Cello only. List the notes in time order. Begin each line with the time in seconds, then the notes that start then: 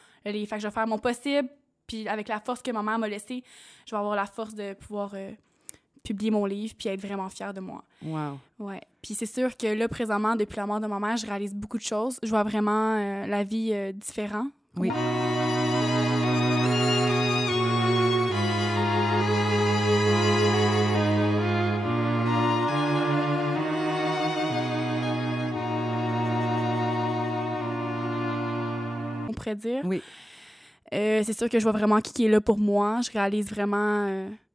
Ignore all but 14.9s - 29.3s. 14.95 B2
17.50 A#2
18.32 G#2
21.84 A#2
22.70 D3
23.56 D#3
24.51 B2
25.55 A#2
27.62 A#2